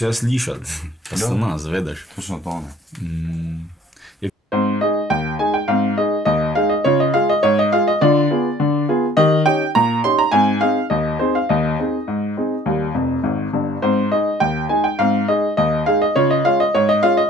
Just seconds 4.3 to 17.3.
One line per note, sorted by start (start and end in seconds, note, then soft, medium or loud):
4.52 4.77 G#2 medium
4.52 4.70 C4 soft
4.52 4.75 C5 medium
4.81 4.98 G#3 soft
4.81 4.98 D#4 soft
4.81 4.98 G#4 soft
4.81 5.09 D#5 medium
5.10 5.35 D#2 medium
5.10 5.33 G5 medium
5.39 5.56 G#3 soft
5.39 5.56 D#4 soft
5.39 5.56 G#4 soft
5.39 5.54 G#5 medium
5.54 5.68 G5 medium
5.68 5.93 G#2 medium
5.68 5.86 C4 soft
5.68 5.96 F5 medium
5.98 6.14 G#3 soft
5.98 6.14 D#4 soft
5.98 6.14 G#4 soft
5.98 6.21 D#5 medium
6.25 6.51 D#2 medium
6.25 6.49 D#5 medium
6.55 6.72 G#3 soft
6.55 6.72 D#4 soft
6.55 6.73 G#4 soft
6.55 6.70 F5 medium
6.70 6.84 D#5 medium
6.84 7.10 C#3 medium
6.84 7.02 F4 medium
6.84 6.99 C#5 medium
7.00 7.14 D#5 medium
7.14 7.30 G#3 soft
7.14 7.30 F4 soft
7.14 7.31 G#4 soft
7.14 7.28 F5 medium
7.29 7.44 D#5 medium
7.43 7.68 G#2 medium
7.43 7.58 C#5 medium
7.59 7.73 D#5 medium
7.72 7.89 G#3 soft
7.72 7.89 F4 soft
7.72 7.89 G#4 soft
7.72 7.87 F5 medium
7.88 8.02 D#5 medium
8.01 8.26 D3 medium
8.01 8.19 F4 medium
8.01 8.84 D5 medium
8.31 8.46 B3 medium
8.31 8.47 F4 soft
8.31 8.47 G#4 soft
8.60 8.84 D3 medium
8.89 9.05 B3 soft
8.89 9.05 F4 soft
8.89 9.05 G#4 medium
9.17 9.42 D#3 medium
9.17 9.35 G4 medium
9.17 9.40 D#5 loud
9.46 9.62 C#4 medium
9.46 9.62 D#4 medium
9.46 9.63 G4 medium
9.46 9.69 G5 loud
9.75 10.00 A#2 medium
9.75 9.98 A#5 loud
10.04 10.20 C#4 soft
10.04 10.21 D#4 soft
10.04 10.21 G4 soft
10.04 10.19 C6 loud
10.19 10.33 A#5 medium
10.31 10.57 G#2 medium
10.31 10.50 C4 medium
10.31 10.60 G#5 medium
10.61 10.78 C4 soft
10.61 10.78 D#4 soft
10.61 10.78 G#4 medium
10.61 10.84 F5 medium
10.90 11.15 D#2 medium
10.90 11.18 D#5 medium
11.19 11.36 C4 soft
11.19 11.36 D#4 soft
11.19 11.37 G#4 soft
11.19 11.34 C5 medium
11.35 11.49 F5 medium
11.49 11.74 D#2 medium
11.49 13.20 D#5 medium
11.79 11.95 C4 soft
11.79 11.95 D#4 soft
11.79 11.96 G#4 soft
12.08 12.32 G#2 medium
12.37 12.53 C4 soft
12.37 12.54 D#4 soft
12.37 12.54 G#4 soft
12.66 12.91 D#2 medium
12.66 12.83 G3 soft
12.94 13.17 F1 medium
12.94 13.17 F2 medium
13.23 13.46 G#1 medium
13.23 13.46 G#2 medium
13.53 13.75 G1 medium
13.53 13.75 G2 medium
13.82 14.07 G#2 medium
13.82 14.00 C4 soft
13.82 14.10 C5 medium
14.12 14.28 G#3 soft
14.12 14.28 D#4 soft
14.12 14.29 G#4 soft
14.12 14.39 D#5 medium
14.40 14.66 D#2 medium
14.40 14.64 G5 medium
14.69 14.86 G#3 soft
14.69 14.86 D#4 soft
14.69 14.86 G#4 soft
14.69 14.84 G#5 medium
14.84 14.99 G5 medium
14.99 15.24 G#2 medium
14.99 15.17 C4 soft
14.99 15.27 F5 medium
15.28 15.45 G#3 soft
15.28 15.45 D#4 soft
15.28 15.45 G#4 soft
15.28 15.52 D#5 medium
15.57 15.82 D#2 medium
15.57 15.80 D#5 medium
15.86 16.03 G#3 soft
15.86 16.03 D#4 soft
15.86 16.03 G#4 medium
15.86 16.01 F5 medium
16.02 16.16 D#5 medium
16.16 16.40 C#3 medium
16.16 16.33 F4 soft
16.16 16.30 C#5 medium
16.31 16.45 D#5 medium
16.45 16.61 G#3 soft
16.45 16.61 C#4 soft
16.45 16.61 F4 soft
16.45 16.59 F5 medium
16.60 16.74 D#5 medium
16.75 16.99 G#2 medium
16.75 16.88 C#5 medium
16.89 17.03 D#5 medium
17.03 17.19 G#3 soft
17.03 17.19 C#4 soft
17.03 17.19 F4 medium
17.03 17.17 F5 medium
17.17 17.29 D#5 medium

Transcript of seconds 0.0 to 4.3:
je slišati, da se Ja. nas zavedaš. Točno to ne. Je